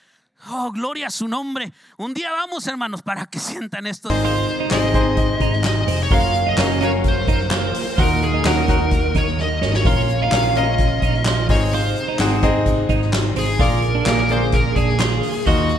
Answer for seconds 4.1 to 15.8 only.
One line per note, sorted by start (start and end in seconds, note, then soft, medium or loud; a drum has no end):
4.10 4.44 G#1 loud
4.10 4.67 G#2 medium
4.10 6.09 C3 medium
4.10 4.67 D#3 medium
4.10 6.09 G#3 medium
4.10 4.57 C4 medium
4.10 4.57 D#4 medium
4.10 6.09 D#4 medium
4.10 4.57 G#4 medium
4.10 4.24 C5 medium
4.10 4.60 D#5 medium
4.24 4.46 F4 loud
4.24 4.72 C5 loud
4.24 hi-hat pedal medium
4.24 open hi-hat medium
4.47 hi-hat pedal medium
4.47 open hi-hat medium
4.60 4.71 D#4 medium
4.71 5.37 G#1 loud
4.71 4.87 C4 medium
4.71 4.93 C4 medium
4.71 4.88 D#4 medium
4.71 4.88 G#4 medium
4.71 4.88 D#5 medium
4.71 5.65 D#5 loud
4.71 snare loud
4.71 clap medium
4.71 hi-hat pedal medium
4.71 open hi-hat medium
4.94 5.60 C4 medium
4.94 5.05 C4 medium
4.94 5.60 D#4 medium
4.94 5.60 G#4 medium
4.94 5.60 C5 medium
4.94 kick loud
4.94 hi-hat pedal medium
4.94 open hi-hat medium
5.17 kick medium
5.17 hi-hat pedal medium
5.17 open hi-hat medium
5.40 5.84 G#1 loud
5.40 5.52 D#4 medium
5.40 kick medium
5.40 hi-hat pedal medium
5.40 open hi-hat medium
5.52 snare soft
5.64 6.01 D#5 medium
5.64 snare loud
5.64 clap medium
5.64 hi-hat pedal medium
5.64 open hi-hat medium
5.87 6.09 F1 medium
5.87 5.99 C4 medium
5.87 hi-hat pedal medium
5.87 open hi-hat medium
6.03 6.13 C#5 loud
6.10 6.54 F#1 loud
6.10 6.77 C#3 medium
6.10 7.96 F#3 medium
6.10 11.45 A#3 medium
6.10 6.44 C#4 medium
6.10 6.33 F4 loud
6.10 6.44 F#4 medium
6.10 9.82 A#4 medium
6.10 6.44 A#4 medium
6.10 6.44 F5 medium
6.10 6.48 F5 loud
6.10 kick loud
6.10 hi-hat pedal medium
6.10 open hi-hat medium
6.34 hi-hat pedal medium
6.34 open hi-hat medium
6.47 6.57 D#4 medium
6.47 6.83 D#5 loud
6.57 7.24 F#1 loud
6.57 6.80 C#4 medium
6.57 6.74 C#4 medium
6.57 6.74 F#4 medium
6.57 6.74 A#4 medium
6.57 6.74 F5 medium
6.57 snare loud
6.57 clap medium
6.57 hi-hat pedal medium
6.57 open hi-hat medium
6.81 6.92 C#4 medium
6.81 7.47 C#4 medium
6.81 7.47 F#4 medium
6.81 7.47 A#4 medium
6.81 6.90 C#5 loud
6.81 7.48 F5 medium
6.81 hi-hat pedal medium
6.81 open hi-hat medium
7.04 kick medium
7.04 hi-hat pedal medium
7.04 open hi-hat medium
7.08 8.03 C5 loud
7.27 7.71 F#1 medium
7.27 7.39 D#4 medium
7.27 kick medium
7.27 hi-hat pedal medium
7.27 open hi-hat medium
7.40 snare soft
7.51 7.84 F4 medium
7.51 snare loud
7.51 clap medium
7.51 hi-hat pedal medium
7.51 open hi-hat medium
7.74 hi-hat pedal medium
7.74 open hi-hat medium
7.98 8.42 D#2 loud
7.98 8.65 A#2 medium
7.98 9.84 D#3 medium
7.98 8.31 D#4 medium
7.98 8.20 F4 loud
7.98 8.31 F#4 medium
7.98 8.32 A#4 medium
7.98 8.21 A#4 loud
7.98 8.32 F#5 medium
7.98 kick loud
7.98 hi-hat pedal medium
7.98 open hi-hat medium
8.22 8.47 G#4 medium
8.22 hi-hat pedal medium
8.22 open hi-hat medium
8.34 8.45 D#4 medium
8.45 9.11 D#2 loud
8.45 8.67 C#4 medium
8.45 8.62 D#4 medium
8.45 8.62 F#4 medium
8.45 8.62 A#4 medium
8.45 9.19 A#4 medium
8.45 8.62 F#5 medium
8.45 snare loud
8.45 clap medium
8.45 hi-hat pedal medium
8.45 open hi-hat medium
8.68 8.79 C#4 medium
8.68 9.34 D#4 medium
8.68 9.34 F#4 medium
8.68 9.34 A#4 medium
8.68 9.35 F#5 medium
8.68 kick medium
8.68 hi-hat pedal medium
8.68 open hi-hat medium
8.91 kick medium
8.91 hi-hat pedal medium
8.91 open hi-hat medium
9.14 9.63 D#2 medium
9.14 9.27 D#4 medium
9.14 9.40 C#5 medium
9.14 kick medium
9.14 hi-hat pedal medium
9.14 open hi-hat medium
9.27 snare soft
9.39 9.75 D#5 medium
9.39 snare medium
9.61 9.83 G#1 loud
9.61 9.73 C#4 medium
9.61 snare medium
9.74 10.23 C#5 medium
9.74 snare loud
9.85 10.29 A#1 loud
9.85 11.48 C#3 medium
9.85 10.18 C#4 medium
9.85 10.18 F4 medium
9.85 11.48 F4 medium
9.85 10.08 F4 loud
9.85 10.19 A#4 medium
9.85 10.19 F5 medium
9.85 kick loud
9.85 hi-hat pedal medium
9.85 open hi-hat medium
10.08 hi-hat pedal medium
10.08 open hi-hat medium
10.22 10.32 D#4 medium
10.22 10.57 F5 medium
10.32 10.99 A#1 loud
10.32 10.49 C#4 medium
10.32 10.55 C#4 medium
10.32 10.49 F4 medium
10.32 10.49 A#4 medium
10.32 10.49 F5 medium
10.32 snare loud
10.32 clap medium
10.32 hi-hat pedal medium
10.32 open hi-hat medium
10.55 10.67 C#4 medium
10.55 11.22 C#4 medium
10.55 11.22 F4 medium
10.55 11.22 A#4 medium
10.55 11.46 D#5 loud
10.55 11.22 F5 medium
10.55 hi-hat pedal medium
10.55 open hi-hat medium
10.78 kick medium
10.78 hi-hat pedal medium
10.78 open hi-hat medium
11.02 11.46 A#1 loud
11.02 11.14 D#4 medium
11.02 kick medium
11.02 hi-hat pedal medium
11.02 open hi-hat medium
11.14 snare soft
11.25 11.60 F4 medium
11.25 snare loud
11.25 clap medium
11.25 hi-hat pedal medium
11.25 open hi-hat medium
11.48 11.93 G#1 medium
11.48 13.57 C3 medium
11.48 13.57 G#3 medium
11.48 12.05 C4 medium
11.48 13.57 D#4 medium
11.48 12.05 D#4 medium
11.48 12.05 G#4 medium
11.48 11.74 C#5 medium
11.48 12.06 D#5 medium
11.48 kick loud
11.48 hi-hat pedal medium
11.48 open hi-hat medium
11.73 11.96 F4 loud
11.73 12.17 C5 medium
11.73 hi-hat pedal medium
11.73 open hi-hat medium
11.96 hi-hat pedal medium
11.96 open hi-hat medium
12.08 12.19 D#4 medium
12.19 12.86 G#1 loud
12.19 12.36 C4 medium
12.19 12.42 C4 medium
12.19 12.36 D#4 medium
12.19 12.36 G#4 medium
12.19 12.36 F#5 medium
12.19 snare loud
12.19 clap medium
12.19 hi-hat pedal medium
12.19 open hi-hat medium
12.42 13.09 C4 medium
12.42 12.54 C4 medium
12.42 13.09 D#4 medium
12.42 13.09 G#4 medium
12.42 13.09 D#5 loud
12.42 kick loud
12.42 hi-hat pedal medium
12.42 open hi-hat medium
12.66 kick medium
12.66 hi-hat pedal medium
12.66 open hi-hat loud
12.89 13.33 G#1 loud
12.89 13.01 D#4 medium
12.89 kick medium
12.89 hi-hat pedal medium
12.89 open hi-hat medium
13.01 snare soft
13.13 snare loud
13.13 clap medium
13.13 hi-hat pedal medium
13.13 open hi-hat medium
13.36 13.58 G#1 loud
13.36 13.48 C4 medium
13.36 13.61 G#4 medium
13.36 hi-hat pedal medium
13.36 open hi-hat medium
13.59 14.03 A#1 loud
13.59 15.45 D3 medium
13.59 15.79 A#3 medium
13.59 13.93 A#3 medium
13.59 13.82 F4 loud
13.59 13.93 F4 medium
13.59 13.93 G#4 medium
13.59 15.45 G#4 medium
13.59 14.07 A#4 loud
13.59 13.93 D5 medium
13.59 kick loud
13.59 hi-hat pedal medium
13.59 open hi-hat medium
13.82 hi-hat pedal medium
13.82 open hi-hat medium
13.95 14.06 D4 medium
14.06 14.73 A#1 loud
14.06 14.23 A#3 medium
14.06 14.29 A#3 medium
14.06 14.23 F4 medium
14.06 14.23 G#4 medium
14.06 14.19 A#4 loud
14.06 14.23 D5 medium
14.06 snare loud
14.06 clap medium
14.06 hi-hat pedal medium
14.06 open hi-hat medium
14.20 14.31 A#4 loud
14.29 14.96 A#3 medium
14.29 14.41 A#3 medium
14.29 14.96 F4 medium
14.29 14.96 G#4 medium
14.29 14.55 C5 loud
14.29 14.96 D5 medium
14.29 hi-hat pedal medium
14.29 open hi-hat medium
14.52 14.75 A#4 loud
14.52 kick medium
14.52 hi-hat pedal medium
14.52 open hi-hat loud
14.76 15.20 A#1 medium
14.76 14.88 D4 medium
14.76 15.46 G#4 loud
14.76 kick medium
14.76 hi-hat pedal medium
14.76 open hi-hat medium
14.88 snare soft
14.99 15.33 F4 medium
14.99 snare loud
14.99 clap medium
14.99 hi-hat pedal medium
14.99 open hi-hat medium
15.23 hi-hat pedal medium
15.23 open hi-hat medium
15.46 15.79 D#2 loud
15.46 15.79 A#2 medium
15.46 15.79 D#3 medium
15.46 15.79 A#3 medium
15.46 15.79 D#4 medium
15.46 15.69 F4 loud
15.46 15.79 F#4 medium
15.46 15.79 D#5 medium
15.46 kick loud
15.46 hi-hat pedal medium
15.46 open hi-hat medium
15.69 hi-hat pedal medium
15.69 open hi-hat medium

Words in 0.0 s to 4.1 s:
Oh, gloria a su nombre. Un día vamos, hermanos, para que sientan esto